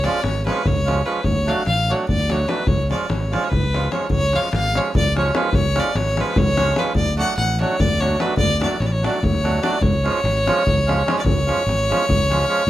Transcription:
0.04 F3 G#3 C#4 F4 D5, davul high
0.23 G#1 C#5, davul high
0.35 davul high
0.46 F3 G#3 C#4 F4 B4, davul high
0.57 davul high
0.66 C#2 C#5, davul low
0.77 davul high
0.85 F3 G#3 C#4 F4, davul high
1.05 F3 G#3 C#4 F4 B4
1.15 davul high
1.24 D2 C#5, davul low
1.46 F#3 A3 D4 F#4 F5, davul high
1.66 A1 F5, davul high
1.77 davul high
1.89 F#3 A3 D4 F#4 C#5
1.99 davul high
2.09 D2 D5, davul low
2.20 davul high
2.29 F#3 A3 D4 F#4 C#5, davul high
2.48 F#3 A3 D4 F#4 B4, davul high
2.59 davul high
2.67 C#2 C#5, davul low
2.79 davul high
2.89 F3 G#3 C#4 F4 D5, davul high
3.01 davul high
3.09 G#1 C#5, davul high
3.22 davul high
3.31 F3 G#3 C#4 F4 D5, davul high
3.43 C#5, davul high
3.50 C#2 B4, davul low
3.64 davul high
3.73 F3 G#3 C#4 F4, davul high
3.83 davul high
3.91 F3 G#3 C#4 F4 C#5, davul high
4.10 C#2 C#5, davul low
4.33 F3 G#3 C#4 F4 F5, davul high
4.53 G#1 F5, davul high
4.64 davul high
4.74 F3 G#3 C#4 F4 C#5, davul high
4.85 davul high
4.95 C#2 D5, davul low
5.07 davul high
5.15 F3 G#3 C#4 F4 C#5, davul high
5.33 F3 G#3 C#4 F4 B4, davul high
5.45 davul high
5.53 C#2 C#5, davul low
5.75 F3 G#3 C#4 F4 D5, davul high
5.95 G#1 C#5, davul high
6.07 davul high
6.17 F3 G#3 C#4 F4 B4, davul high
6.27 davul high
6.36 C#2 C#5, davul low
6.47 davul high
6.57 F3 G#3 C#4 F4, davul high
6.76 F3 G#3 C#4 F4 B4, davul high
6.86 davul high
6.95 D2 D5, davul low
7.16 F#3 A3 D4 F#4 F#5, davul high
7.37 A1 F#5, davul high
7.49 davul high
7.59 F#3 A3 D4 F#4 C#5, davul high
7.71 davul high
7.79 D2 D5, davul low
7.92 davul high
8.00 F#3 A3 D4 F#4 C#5, davul high
8.17 F#3 A3 D4 F#4 B4, davul high
8.30 davul high
8.37 D2 D5, davul low
8.51 davul high
8.60 F#3 A3 D4 F#4 D5, davul high
8.71 davul high
8.80 A1 C#5, davul high
8.86 D5
8.92 C#5
9.02 F#3 A3 D4 F#4 D5, davul high
9.23 D2 C#5, davul low
9.34 davul high
9.43 F#3 A3 D4 F#4, davul high
9.54 davul high
9.61 F#3 A3 D4 F#4 D5, davul high
9.73 davul high
9.81 C#2 C#5, davul low
10.04 F3 G#3 C#4 F4, davul high
10.24 G#1, davul high
10.37 davul high
10.46 F3 G#3 C#4 F4, davul high
10.67 C#2, davul low
10.78 davul high
10.86 F3 G#3 C#4 F4, davul high
11.06 F3 G#3 C#4 F4, davul high
11.19 D5
11.24 C#2 C#5, davul low
11.46 F3 G#3 C#4 F4, davul high
11.66 G#1, davul high
11.89 F3 G#3 C#4 F4, davul high
12.01 davul high
12.09 C#2, davul low
12.22 davul high
12.29 F3 G#3 C#4 F4, davul high
12.47 F3 G#3 C#4 F4
12.58 davul high

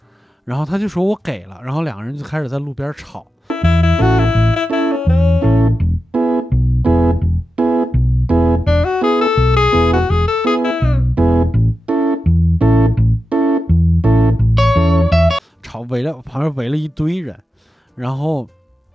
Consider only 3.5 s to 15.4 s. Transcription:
Already playing: E4
3.63 E2 E4
3.83 E4
3.99 A1 C#4 E4 F#4 A4
4.19 E4
4.35 A1
4.56 E4
4.70 C#4 E4 A4
4.92 C#4
5.07 E2 C#4
5.42 A1 C#4 E4 A4
5.80 E1
6.14 B3 E4 G#4
6.52 B1
6.85 E1 B3 E4 G#4
7.21 E1
7.58 B3 E4 G#4
7.94 B1
8.29 E1 B3 E4 G#4
8.66 E1 D4
8.84 F#4
9.01 B3 E4 G#4
9.21 A4
9.37 B1
9.56 G#4
9.72 E1 B3 E4 G#4
9.93 F#4
10.10 E1 G#4
10.28 A4
10.45 B3 E4 G#4
10.64 E4
10.82 B1
11.17 E1 B3 E4 G#4
11.54 A1
11.88 C#4 E4 A4
12.26 E2
12.61 A1 C#4 E4 A4
12.97 A1
13.32 C#4 E4 A4
13.69 E2
14.04 A1 C#4 E4 A4
14.39 A1
14.58 C#5
14.75 E2 C#4 E4 A4
15.12 E2 E5
15.31 C#5

